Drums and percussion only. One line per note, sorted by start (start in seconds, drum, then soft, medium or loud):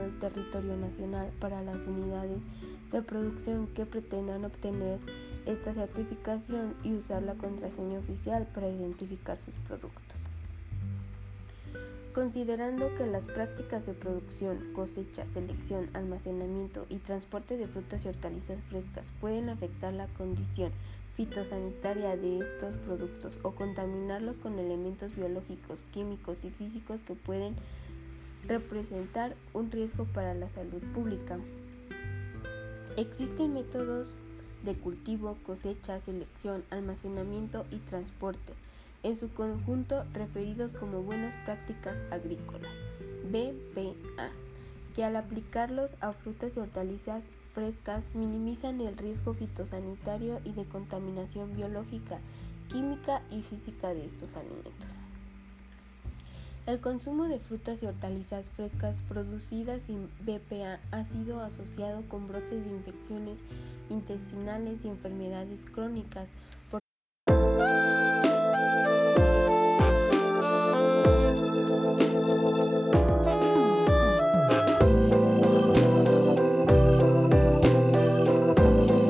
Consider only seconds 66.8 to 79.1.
67.28 kick medium
67.28 closed hi-hat medium
67.59 closed hi-hat soft
67.91 closed hi-hat soft
68.22 snare medium
68.22 closed hi-hat medium
68.53 closed hi-hat medium
68.85 closed hi-hat soft
69.16 kick medium
69.16 closed hi-hat medium
69.48 closed hi-hat medium
69.79 kick medium
69.79 closed hi-hat soft
70.11 snare medium
70.11 closed hi-hat medium
70.42 closed hi-hat medium
70.73 closed hi-hat soft
71.05 kick medium
71.05 closed hi-hat medium
71.36 closed hi-hat soft
71.67 closed hi-hat soft
71.98 snare medium
71.98 closed hi-hat medium
72.30 closed hi-hat soft
72.61 closed hi-hat soft
72.93 kick medium
72.93 snare soft
72.93 closed hi-hat medium
73.08 kick soft
73.24 closed hi-hat medium
73.42 snare soft
73.55 closed hi-hat medium
73.55 mid tom medium
73.87 kick medium
73.87 closed hi-hat medium
74.03 mid tom medium
74.18 closed hi-hat medium
74.34 floor tom medium
74.49 snare medium
74.49 closed hi-hat medium
74.67 snare medium
74.81 kick loud
74.81 ride medium
75.12 ride medium
75.43 ride medium
75.75 snare loud
75.75 ride medium
76.06 ride medium
76.37 ride medium
76.69 kick loud
76.69 ride medium
77.00 ride medium
77.31 kick medium
77.31 ride medium
77.63 snare loud
77.63 ride medium
77.94 ride medium
78.26 snare soft
78.26 ride medium
78.57 kick loud
78.57 ride medium
78.88 ride medium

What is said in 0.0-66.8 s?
el territorio nacional para las unidades de producción que pretendan obtener esta certificación y usar la contraseña oficial para identificar sus productos. Considerando que las prácticas de producción, cosecha, selección, almacenamiento y transporte de frutas y hortalizas frescas pueden afectar la condición fitosanitaria de estos productos o contaminarlos con elementos biológicos, químicos y físicos que pueden representar un riesgo para la salud pública. Existen métodos de cultivo, cosecha, selección, almacenamiento y transporte en su conjunto referidos como buenas prácticas agrícolas, BPA, que al aplicarlos a frutas y hortalizas frescas minimizan el riesgo fitosanitario y de contaminación biológica, química y física de estos alimentos. El consumo de frutas y hortalizas frescas producidas sin BPA ha sido asociado con brotes de infecciones intestinales y enfermedades crónicas, por